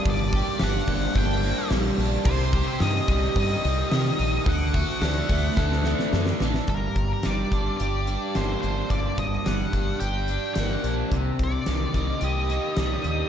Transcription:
<<
  \new Staff \with { instrumentName = "Lead electric guitar" } { \time 4/4 \key g \minor \tempo 4 = 108 d''4 fis''4 g''4 r4 | c''8. c''16 ees''4 ees''2 | fis''2.~ fis''8 r8 | bes'8. bes'16 d''4 d''4 c''8 c''8 |
d''8 ees''8 fis''4 g''4 fis''8. r16 | r8 d''4. ees''2 | }
  \new Staff \with { instrumentName = "Overdriven electric guitar" } { \time 4/4 \key g \minor <g, g bes d'>8 g'8 d'8 bes8 d'8 bes8 g8 d'8 | c8 g'8 ees'8 g8 ees'8 g8 ees8 ees'8 | d8 fis'8 d'8 a8 d'8 a8 d8 d'8 | g,4 g8 d'8 g'8 d'8 bes8 d'8 |
g,4 g8 d'8 g'8 d'8 bes8 d'8 | c4 ees8 ees'8 g'8 ees'8 g8 ees'8 | }
  \new Staff \with { instrumentName = "Fingered electric bass" } { \clef bass \time 4/4 \key g \minor g,,4 g,,8 g,,8 g,,4 bes,,8 bes,,8 | c,4 g,8 c,8 g,8 c,8 c8 bes,,8 | d,4 d,8 d,8 d,4 fis,8 a,,8 | g,,8 g,,8 g,,8 g,,8 g,,4 g,,8 g,,8 |
g,,8 g,,8 g,,8 g,,8 g,,4 g,,8 bes,,8 | c,8 c,8 c,8 c,8 c,4 c,8 ees,8 | }
  \new DrumStaff \with { instrumentName = "Drums" } \drummode { \time 4/4 <hho bd>8 <hho bd>8 <hho sn>8 <hho bd sn>8 <hho bd>8 hho8 <hho sn>8 hho8 | <cymc bd>8 <hho bd>8 <hho sn>8 <hho bd sn>8 <hho bd>8 hho8 <hho sn>16 sn16 hho8 | <hho bd>8 <hho bd>8 <hho sn>8 <hho bd>8 <bd sn>16 sn16 sn16 sn16 sn16 sn16 sn16 sn16 | <hh bd>8 <hh bd>8 <hh sn>8 <hh bd>8 hh8 hh8 <hh sn>8 hh8 |
<hh bd>8 <hh bd>8 <hh sn>8 <hh bd>8 hh8 hh8 <hh sn>8 hh8 | <hh bd>8 <hh bd>8 <hh sn>8 <hh bd>8 hh8 hh8 <hh sn>8 hh8 | }
>>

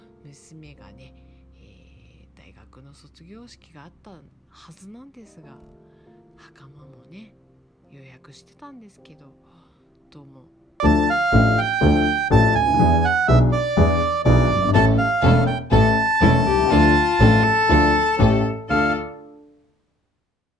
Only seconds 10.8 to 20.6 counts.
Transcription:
<<
  \new Staff \with { instrumentName = "Bandoneon" } { \time 4/4 \key d \minor \tempo 4 = 122 a''8 f''4 g''4. a''8 gis''8~ | gis''8 fis''8 e''8 d''4. d''4 | a''8 f''4 g''8 a''2~ | a''2. r4 |
f''8 r2. r8 | }
  \new Staff \with { instrumentName = "Cello" } { \time 4/4 \key d \minor r1 | r1 | r2. e'8 g'8 | f'4. a'2 r8 |
a'8 r2. r8 | }
  \new Staff \with { instrumentName = "String section" } { \time 4/4 \key d \minor r1 | r1 | <cis' e' a'>8 r8 <cis' e' a'>8 r8 <cis' e' a'>8 r8 <cis' e' a'>8 r8 | <d' f' a'>8 r8 <d' f' a'>8 r8 <d' f' a'>8 r8 <cis' g' a'>8 r8 |
<d' f' a'>8 r2. r8 | }
  \new Staff \with { instrumentName = "Grand piano" } { \clef bass \time 4/4 \key d \minor <d, d f a d' a'>8 r8 <a,, a, f a d' a'>8 r8 <d, d f a d' a'>8 r8 <a,, a, f a d' a'>8 r32 cis,32 d,32 ees,32 | <e, e b d' gis'>8 r8 <b,, b, e b d' gis'>8 r8 <e, e b d' gis'>8 r8 <b,, b, e b d' gis'>8 r32 fis,,32 g,,32 gis,,32 | <a,, a, e a cis' a'>8 r8 <e,, e, e a cis' a'>8 r8 <a,, a, e a cis' a'>8 r8 <e,, e, e a cis' a'>8 r32 b,,32 c,32 cis,32 | <d, d f a d' a'>8 r8 <a,, a, f a d' a'>8 r8 <d, d f a d' a'>8 r8 <a,, a, e a cis' g'>8 r8 |
<d, a d' f'>8 r2. r8 | }
  \new Staff \with { instrumentName = "Double bass" } { \clef bass \time 4/4 \key d \minor d,8 r8 a,,8 r8 d,8 r8 a,,8 d,8 | e,8 r8 b,,8 r8 e,8 r8 b,,8 g,,8 | a,,8 r8 e,,8 r8 a,,8 r8 e,,8 c,8 | d,8 r8 a,,8 r8 d,8 r8 a,,8 r8 |
d,8 r2. r8 | }
>>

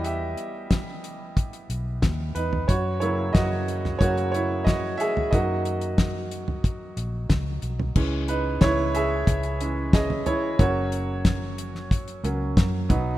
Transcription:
<<
  \new Staff \with { instrumentName = "Upright piano" } { \time 4/4 \key fis \mixolydian \tempo 4 = 91 <g' e''>2. r8 <dis' b'>8 | <fis' cis''>8 <e' cis''>8 <fis' dis''>4 <fis' cis''>8 <e' cis''>8 <fis' dis''>8 <gis' e''>8 | <fis' dis''>2. r4 | r8 <dis' b'>8 <e' cis''>8 <gis' e''>4. <gis' dis''>8 <e' cis''>8 |
<fis' cis''>2 r2 | }
  \new Staff \with { instrumentName = "Upright piano" } { \clef bass \time 4/4 \key fis \mixolydian <e g b>4 r2. | r8 <cis fis ais>8 r4 <cis fis ais>8 r4. | <dis fis ais>1 | <e gis cis'>8 r2 <e gis cis'>8 r4 |
<fis ais cis'>2~ <fis ais cis'>8 <fis ais cis'>8 r8 <fis b dis'>8 | }
  \new Staff \with { instrumentName = "Fingered electric bass" } { \clef bass \time 4/4 \key fis \mixolydian e,8 r2 b,,8 dis,8 e,8 | fis,4 fis,4 fis,4. r8 | fis,2~ fis,8 ais,,8 cis,8 b,,8 | cis,4 cis,4 cis,4. r8 |
fis,,2~ fis,,8 cis,8 fis,8 b,,8 | }
  \new DrumStaff \with { instrumentName = "Drums" } \drummode { \time 4/4 hh8 hh8 <hh bd sn>8 hh8 <hh bd>16 hh16 hh8 <hh bd sn>8 hh16 tomfh16 | <hh bd>8 hh8 <hh bd sn>8 hh16 <sn tomfh>16 <hh bd>16 hh16 hh8 <hh bd sn>8 hh16 tomfh16 | <hh bd>8 hh16 hh16 <hh bd sn>8 hh16 tomfh16 <hh bd>8 hh8 <hh bd sn>8 hh16 tomfh16 | <cymc bd>8 hh8 <hh bd sn>8 hh8 <hh bd>16 hh16 hh8 <hh bd sn>16 tomfh16 <hh tomfh>8 |
<hh bd>8 hh8 <hh bd sn>8 hh16 sn16 <hh bd>16 hh16 hh8 <hh bd sn>8 <hh bd tomfh>8 | }
>>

